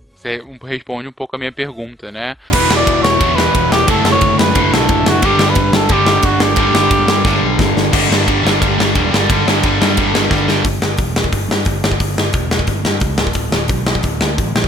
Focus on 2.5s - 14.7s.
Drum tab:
CC |x---------------|----------------|----------------|----------------|
RD |----x---x---x---|x---x---x---x---|x---x---x---x---|x---x-----------|
HH |----------------|----------------|----------------|----------------|
SD |--o---o---o---o-|--o---o---o---o-|--o---o---o---o-|--o---o-o---o-o-|
BD |o---o---o---o---|o---o---o---o---|o---o---o---o---|o---o---o---o---|

CC |x---------------|----------------|----------------|----------------|
RD |----x---x---x---|x---x---x-------|----------------|----------------|
HH |----------------|----------------|o---o---o---o---|o---o---o---o---|
SD |--o---o---o---o-|--o---o---o-o-o-|--o---o---o---o-|--o---o---o---o-|
BD |o---o---o---o---|o---o---o---o---|o---o--oo---o--o|o---o--oo---o--o|

CC |----------------|
RD |----------------|
HH |o---o---o---o---|
SD |--o---o---o---o-|
BD |o---o--oo---o--o|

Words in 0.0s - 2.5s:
Você responde um pouco a minha pergunta, né?